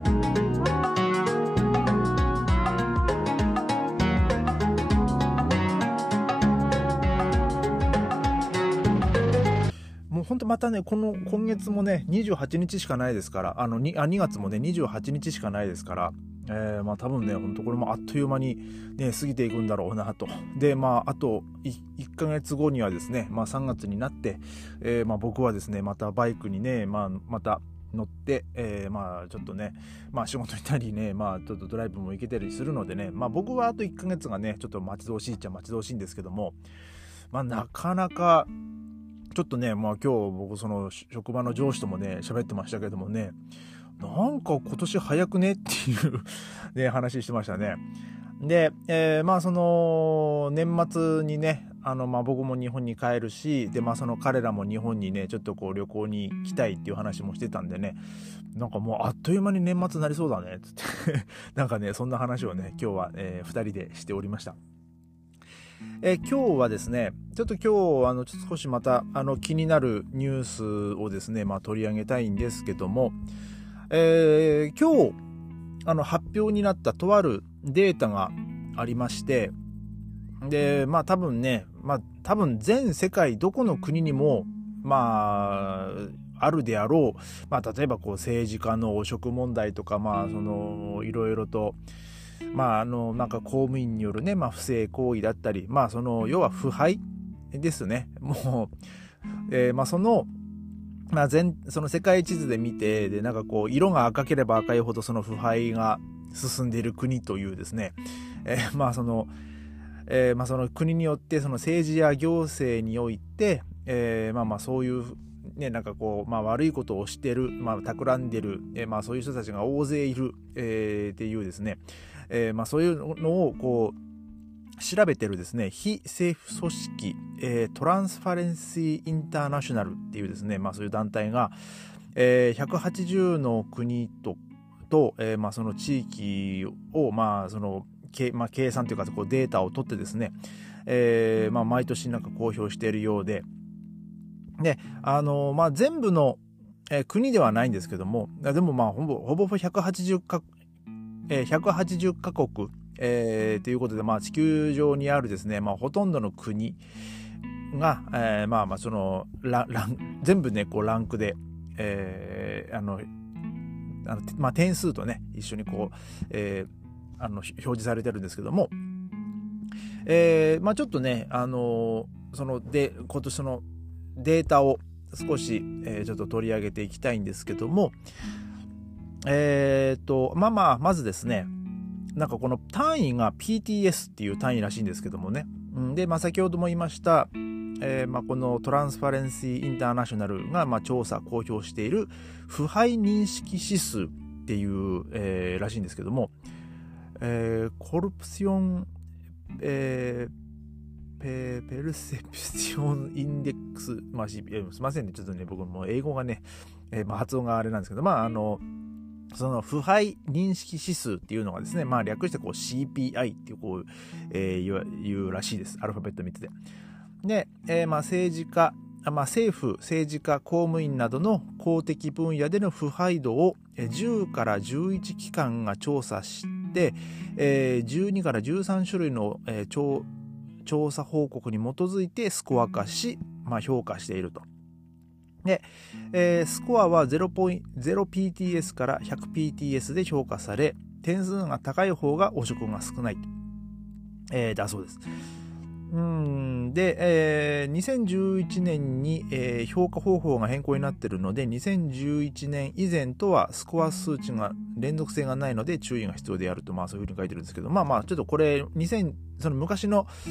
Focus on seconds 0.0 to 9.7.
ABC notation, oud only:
X:1
M:4/4
L:1/16
Q:"Swing 16ths" 1/4=99
K:G#dor
V:1 name="Oud"
G, C G, z C z F,2 A, z G, C G, z C z | F,2 A, z G, C G, z C z F,2 A, z G, C | G, z C z F,2 A, z G, C G, z C z F,2 | A, z G, C G, z C z F, z G, z A, B, G z |]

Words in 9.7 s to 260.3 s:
もう本当またね、この今月もね、28日しかないですから、あの 2, あ2月もね、28日しかないですから、えー、まあ多分ね、ほんとこれもあっという間にね、過ぎていくんだろうなと。で、まああと 1, 1ヶ月後にはですね、まあ3月になって、えー、まあ僕はですね、またバイクにね、まあまた乗って、えー、まあちょっとね、まあ仕事行ったりね、まあちょっとドライブも行けたりするのでね、まあ僕はあと1ヶ月がね、ちょっと待ち遠しいっちゃ待ち遠しいんですけども、まあなかなか、ちょっとね、まあ今日僕その職場の上司ともね、喋ってましたけどもね、なんか今年早くね？っていうね、話してましたね。で、えー、まあその、年末にね、あの、まあ僕も日本に帰るし、で、まあその彼らも日本にね、ちょっとこう旅行に来たいっていう話もしてたんでね、なんかもうあっという間に年末になりそうだね、って なんかね、そんな話をね、今日は、えー、2人でしておりました。えー、今日はですね、ちょっと今日、あの、少しまた、あの、気になるニュースをですね、まあ取り上げたいんですけども、えー、今日、あの、発表になったとあるデータがありまして、で、まあ多分ね、まあ多分全世界どこの国にも、まあ、あるであろう、まあ例えばこう政治家の汚職問題とか、まあその、いろいろと、まああの、なんか公務員によるね、まあ不正行為だったり、まあその、要は腐敗ですね。もう、えー、まあその、まあ全、その世界地図で見て、で、なんかこう、色が赤ければ赤いほどその腐敗が進んでいる国というですね、えー、まあその、えー、まあその国によってその政治や行政において、えー、まあまあそういうね、なんかこう、まあ悪いことをしてる、まあ企んでる、えー、まあそういう人たちが大勢いる、えー、っていうですね、えー、まあそういうのをこう、調べてるですね、非政府組織、えー、トランスファレンシー・インターナショナルっていうですね、まあそういう団体が、えー、180の国と、と、えー、まあその地域を、まあその、まあ、計算というかこうデータを取ってですね、えー、まあ毎年なんか公表しているようで、で、あの、まあ全部の、えー、国ではないんですけども、でもまあほぼ、ほぼ180か、えー、180カ国、えー、ということで、まあ、地球上にあるですね、まあ、ほとんどの国 が、えー、まあまあ、その、ラン、全部ね、こう、ランクで、えー、あの、あのまあ、点数とね、一緒にこう、えー、あの、表示されてるんですけども、えー、まあちょっとね、あのその、で、今年のデータを少し、えー、ちょっと取り上げていきたいんですけども、えっ、と、まあまあ、まずですね、なんかこの単位が PTS っていう単位らしいんですけどもね。で、まあ、先ほども言いました、えー、まあ、このトランスファレンシー・インターナショナルが、まあ、調査、公表している腐敗認識指数っていう、えー、らしいんですけども、えー、コルプション、えー、ペペルセプションインデックス、まあ、すいませんね、ちょっとね、僕も英語がね、えー、まあ、発音があれなんですけど、まあ、あの、その腐敗認識指数っていうのがですね、まあ略してこう CPI っていうこう、えー、言うらしいです。アルファベット3つで。で、えー、まあ政治家、まあ、政府、政治家、公務員などの公的分野での腐敗度を10から11機関が調査して、えー、12から13種類の、えー、調査報告に基づいてスコア化し、まあ、評価していると。で、えー、スコアは 0.0PTS から 100PTS で評価され、点数が高い方が汚職が少ない。えー、だそうです。うん。で、えー、2011年に、えー、評価方法が変更になっているので、2011年以前とはスコア数値が連続性がないので注意が必要であると、まあそういうふうに書いてるんですけど、まあまあちょっとこれ、2000、その昔の、